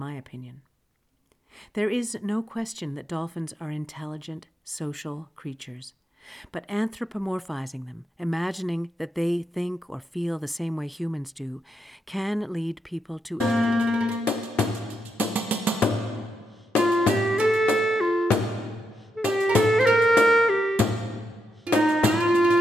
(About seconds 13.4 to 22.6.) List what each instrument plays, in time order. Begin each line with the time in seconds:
Already playing: clarinet A#3
13.41 oud A#3
13.48 oud A#3, riq
13.57 oud A#3
13.63 oud A#3
13.72 oud A#3
13.80 oud A#3, riq
13.87 oud A#3
13.94 oud A#3
14.01 oud A#3
14.09 oud A#3, riq
14.27 riq, frame drum
14.43 riq
14.59 riq, frame drum
14.75 riq
14.90 riq
15.05 riq
15.20 riq, frame drum
15.36 riq
15.51 riq
15.67 riq
15.82 riq, frame drum
16.75 oud F4, clarinet F4, riq, frame drum
16.92 riq
17.06 oud G4, clarinet G4, riq, frame drum
17.38 clarinet A4, oud A4, riq
17.54 riq
17.68 riq, frame drum
18.01 clarinet F4
18.30 riq, frame drum
19.16 clarinet A4
19.24 clarinet G4, oud G4, riq, frame drum
19.40 riq
19.49 oud A#4
19.55 clarinet A4, oud A4, riq, frame drum
19.79 clarinet C5, oud C5
19.86 clarinet A#4, oud A#4, riq
20.02 riq
20.17 riq, frame drum
20.49 clarinet G4
20.79 riq, frame drum
21.67 oud F4
21.72 oud D#4, clarinet D#4, riq, frame drum
21.89 riq
22.03 oud F4, clarinet F4, riq, frame drum
22.11 oud F4
22.20 oud F4
22.28 oud F4
22.35 oud F4, riq
22.44 oud F4
22.50 oud F4, riq
22.57 oud F4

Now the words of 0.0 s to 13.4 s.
my opinion. There is no question that dolphins are intelligent, social creatures. But anthropomorphizing them, imagining that they think or feel the same way humans do, can lead people to